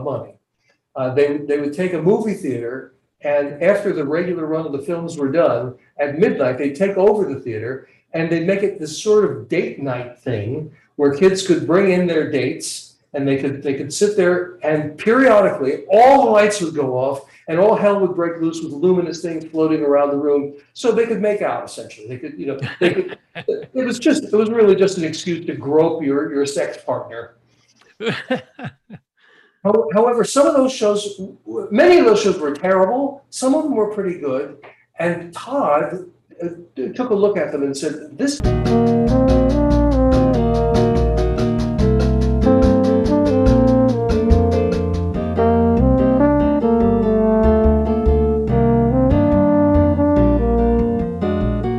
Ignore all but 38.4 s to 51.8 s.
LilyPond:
<<
  \new Staff \with { instrumentName = "Nylon-string guitar" } { \time 4/4 \key bes \major \tempo 4 = 143 << { <bes ees' ges'>8 <bes ees' ges'>4. <bes ges'>4. r8 | <bes ees' ges'>8 <bes ees' ges'>4 <bes ees' ges'>4 <bes ees' ges'>8 <bes ees' ges'>4 | <bes e' a'>4. <bes e' a'>4 <bes e' a'>4 <d' a' c''>8~ | <d' a' c''>4. <d' a' c''>4 <d' a' c''>4. |
<bes ees' g'>8 <bes ees' g'>4. <bes ees' g'>8 r8 <fis c' ees'>8 <bes f' a'>8~ | <bes f' a'>8 <f' a'>4 <f' a'>4 <bes f' a'>8 <bes f' a'>8 r8 | <ees bes d'>4. <ees bes d'>4. <ees bes d'>8 r8 | <g d' f'>4 <g d' f'>4 r8 <aes d' ges'>4 <bes fis'>8 | } \\ { ees2 ees2 | ees2 ees2 | c2 g2 | bes2 f2 |
f2 c4 r4 | g2 d2 | c2 g,2 | bes,2 f4 r4 | } >> }
  \new Staff \with { instrumentName = "Trombone" } { \time 4/4 \key bes \major r8 bes4 c'4 d'4 c'8~ | c'8 bes2. r8 | r4. c'4. d'8 c'8~ | c'4 bes8 bes2 r8 |
r8 bes4 c'4 d'4 bes8~ | bes8 a2. r8 | bes4 c'8 d'2 d'8~ | d'8 bes2 r4. | }
  \new Staff \with { instrumentName = "Upright bass" } { \clef bass \time 4/4 \key bes \major bes,,4. bes,,8 bes,,4 bes,,4 | bes,,4. bes,,8 bes,,4 bes,,4 | c,4. g,8 g,4 g,4 | bes,,4. f,8 f,4 f,4 |
f,4. c,8 c,4 d,4 | g,,4. d,8 d,4 d,4 | c,4. g,8 g,4 f,4 | bes,,4. f,8 f,4 bes,,4 | }
  \new DrumStaff \with { instrumentName = "Drums" } \drummode { \time 4/4 <bd sn>8 <ss sn>8 sn8 <bd sn>8 <bd ss sn>8 sn8 sn8 <bd sn>8 | <bd ss sn>8 sn8 sn8 <bd ss sn>8 <bd sn>8 sn8 <ss sn>8 <bd sn>8 | <bd sn>8 <ss sn>8 sn8 <bd sn>8 <bd ss sn>8 sn8 sn8 <bd sn>8 | <bd ss sn>8 sn8 sn8 <bd ss sn>8 <bd sn>8 sn8 <ss sn>8 <bd sn>8 |
r4 r4 r4 r4 | r4 r4 r4 r4 | r4 r4 r4 r4 | r4 r4 r4 r4 | }
>>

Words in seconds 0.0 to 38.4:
money. Uh, they, they would take a movie theater, and after the regular run of the films were done, at midnight, they'd take over the theater and they'd make it this sort of date night thing where kids could bring in their dates and they could they could sit there and periodically all the lights would go off and all hell would break loose with luminous things floating around the room. So they could make out essentially. They could you know they could it was just it was really just an excuse to grope your your sex partner. However some of those shows many of those shows were terrible. Some of them were pretty good. And todd uh, took a look at them and said this